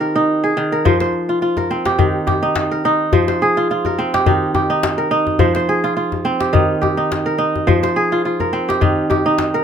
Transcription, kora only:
Already playing: D#3 C4 F4 G4
0.00 A#4
0.16 D#4
0.44 G#4
0.57 D#3
0.72 A#4
0.85 F3 C5
1.01 C5
1.29 F4
1.42 F4
1.57 A#4
1.71 C4
1.86 G4
1.99 D#3 D#4
2.27 G4
2.43 D#4
2.71 A#4
2.85 D#4
3.13 F3 C5
3.28 C5
3.42 G#4
3.57 F4
3.71 F4
3.86 A#4
3.99 C4
4.14 G4
4.26 D#3 D#4
4.55 G4
4.70 D#4
4.98 A#4
5.11 D#4
5.39 F3 C5
5.56 C5
5.69 G#4
5.84 F4
5.97 F4
6.25 C4
6.40 G4
6.53 D#3 D#4
6.81 G4
6.97 D#4
7.26 A#4
7.38 D#4
7.67 F3 C5
7.83 C5
7.96 G#4
8.12 F4
8.25 F4
8.40 A#4
8.53 C4
8.69 G4
8.81 D#3 D#4
9.10 G4
9.26 D#4
9.54 A#4

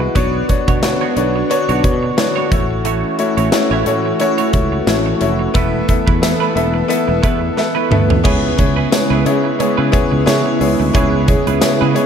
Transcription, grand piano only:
Already playing: G#3 E4 F#4 B4
0.15 B3 D4 F#4 C#5
0.49 B3 D4 F#4 C#5
0.83 B3 D4 F#4 C#5
1.16 B3 D4 F#4 C#5
1.50 B3 D4 F#4 C#5
1.84 B3 D4 F#4 C#5
2.17 B3 D4 F#4 C#5
2.51 A3 E4 F#4 C#5
3.19 A3 E4 F#4 C#5
3.52 A3 E4 F#4 C#5
3.86 A3 E4 F#4 C#5
4.20 A3 E4 F#4 C#5
4.53 A3 E4 F#4 C#5
4.87 A3 E4 F#4 C#5
5.20 A3 E4 F#4 C#5
5.54 B3 E4 A4 E5
5.88 B3 E4 A4 E5
6.22 B3 E4 A4 E5
6.55 B3 E4 A4 E5
6.88 B3 E4 A4 E5
7.22 B3 E4 A4 E5
7.57 B3 E4 A4 E5
7.91 B3 E4 A4 E5
8.24 B3 E4 G#4 C#5
8.58 B3 E4 G#4 C#5
8.91 B3 E4 G#4 C#5
9.26 B3 E4 G#4 C#5
9.59 B3 E4 G#4 C#5
9.92 B3 E4 G#4 C#5
10.26 B3 E4 G#4 C#5
10.60 B3 E4 G#4 C#5
10.94 B3 E4 G#4 C#5
11.27 B3 E4 G#4 C#5
11.61 B3 E4 G#4 C#5
11.94 B3 E4 G#4 C#5

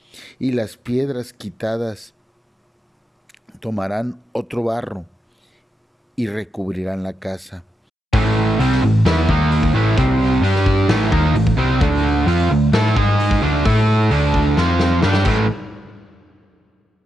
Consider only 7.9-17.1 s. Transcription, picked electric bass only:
8.14 A1
8.59 C2
8.82 A1
9.05 E2
9.29 D#2
9.74 A1
9.97 C2
10.42 G2
10.88 A1
11.12 D#2
11.33 A1
11.57 C2
11.81 D2
12.26 F2
12.51 D2
12.72 A2
12.97 G#2
13.42 D2
13.65 A2
14.10 D2
14.57 F2
15.04 G2
15.26 A1

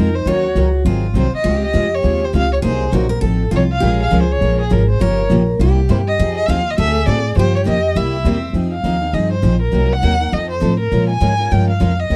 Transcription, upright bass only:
Already playing: F2
0.26 D#2
0.55 C#2
0.85 G#1
1.14 C2
1.32 muted upright bass stroke
1.45 C#2
1.74 F2
2.04 D#2
2.34 C#2
2.64 C2
2.92 A#1
3.22 A1
3.52 C2
3.83 A#1
4.12 C#2
4.41 A#1
4.71 G#1
5.01 G1
5.30 A#1
5.59 C2
5.89 G2
6.19 F2
6.48 D#2
6.78 D2
7.07 A2
7.37 G2
7.67 F2
7.96 C2
8.25 E2
8.53 F2
8.84 D#2
9.13 G2
9.43 A#1
9.73 C2
10.03 D#2
10.33 F2
10.62 A2
10.92 A#2
11.21 G#2
11.52 G2
11.81 F2
12.10 D#2

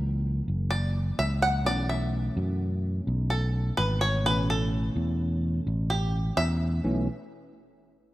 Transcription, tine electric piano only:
Already playing: C#3 E3 F#3 A#3
1.65 B2 E3 A3 C#4
4.25 B2 E3 A3 C#4
6.84 B2 E3 A3 C#4

